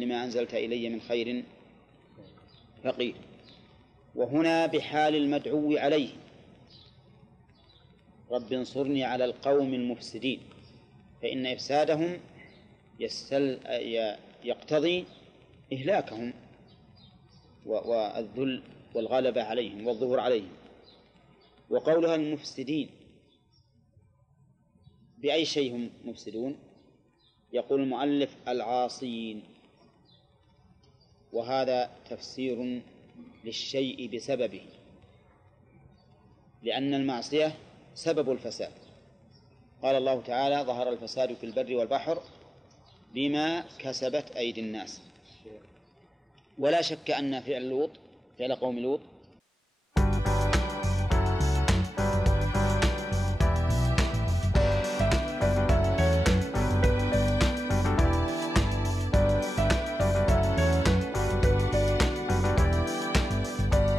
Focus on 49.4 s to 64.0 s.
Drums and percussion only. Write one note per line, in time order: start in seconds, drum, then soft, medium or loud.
49.97 kick medium
49.97 closed hi-hat medium
50.13 closed hi-hat soft
50.26 open hi-hat medium
50.41 closed hi-hat medium
50.54 kick loud
50.54 snare loud
50.54 clap medium
50.54 closed hi-hat medium
50.69 closed hi-hat soft
50.83 open hi-hat medium
50.98 closed hi-hat soft
51.11 kick loud
51.11 closed hi-hat medium
51.26 closed hi-hat soft
51.40 open hi-hat medium
51.55 closed hi-hat medium
51.68 kick medium
51.68 snare loud
51.68 clap medium
51.68 closed hi-hat medium
51.84 closed hi-hat soft
51.98 open hi-hat medium
52.13 closed hi-hat soft
52.26 kick medium
52.26 closed hi-hat medium
52.41 closed hi-hat soft
52.54 open hi-hat medium
52.69 closed hi-hat medium
52.83 kick loud
52.83 snare loud
52.83 clap medium
52.83 closed hi-hat medium
52.98 closed hi-hat soft
53.12 open hi-hat medium
53.28 closed hi-hat soft
53.40 kick loud
53.40 closed hi-hat medium
53.56 closed hi-hat soft
53.70 open hi-hat medium
53.85 closed hi-hat medium
53.98 kick loud
53.98 snare loud
53.98 clap medium
53.98 closed hi-hat medium
54.14 closed hi-hat soft
54.28 open hi-hat medium
54.42 closed hi-hat soft
54.55 kick loud
54.55 crash medium
54.71 closed hi-hat soft
54.84 open hi-hat medium
54.99 closed hi-hat medium
55.12 kick loud
55.12 snare loud
55.12 clap medium
55.12 closed hi-hat medium
55.28 closed hi-hat soft
55.41 open hi-hat medium
55.56 closed hi-hat soft
55.69 kick loud
55.69 closed hi-hat medium
55.84 closed hi-hat soft
55.98 open hi-hat medium
56.13 closed hi-hat medium
56.26 kick loud
56.26 snare loud
56.26 clap medium
56.26 closed hi-hat medium
56.41 closed hi-hat soft
56.55 open hi-hat medium
56.70 closed hi-hat soft
56.84 kick loud
56.84 closed hi-hat medium
56.99 closed hi-hat soft
57.13 open hi-hat medium
57.28 closed hi-hat medium
57.41 kick medium
57.41 snare medium
57.41 clap medium
57.41 closed hi-hat medium
57.57 closed hi-hat soft
57.70 open hi-hat medium
57.86 closed hi-hat soft
57.99 kick loud
57.99 closed hi-hat medium
58.13 closed hi-hat soft
58.28 open hi-hat medium
58.42 closed hi-hat medium
58.56 kick loud
58.56 snare loud
58.56 clap medium
58.56 closed hi-hat medium
58.71 closed hi-hat soft
58.85 open hi-hat medium
59.00 closed hi-hat soft
59.14 kick loud
59.14 closed hi-hat medium
59.29 closed hi-hat soft
59.42 open hi-hat medium
59.57 closed hi-hat medium
59.71 kick loud
59.71 snare loud
59.71 clap medium
59.71 closed hi-hat medium
59.86 closed hi-hat soft
60.00 open hi-hat medium
60.16 closed hi-hat soft
60.28 kick loud
60.28 closed hi-hat medium
60.43 closed hi-hat soft
60.57 open hi-hat medium
60.73 closed hi-hat medium
60.86 kick loud
60.86 snare loud
60.86 clap medium
60.86 closed hi-hat medium
61.01 closed hi-hat soft
61.15 open hi-hat medium
61.30 closed hi-hat soft
61.43 kick loud
61.43 closed hi-hat medium
61.59 closed hi-hat soft
61.72 open hi-hat medium
61.87 closed hi-hat medium
62.00 kick loud
62.00 snare loud
62.00 clap medium
62.00 closed hi-hat medium
62.16 closed hi-hat soft
62.29 open hi-hat medium
62.45 closed hi-hat soft
62.58 kick loud
62.58 closed hi-hat medium
62.72 closed hi-hat soft
62.87 open hi-hat medium
63.02 closed hi-hat medium
63.15 kick loud
63.15 snare loud
63.15 clap medium
63.15 closed hi-hat medium
63.30 closed hi-hat soft
63.44 open hi-hat medium
63.60 closed hi-hat soft
63.72 kick loud
63.72 closed hi-hat medium
63.88 closed hi-hat soft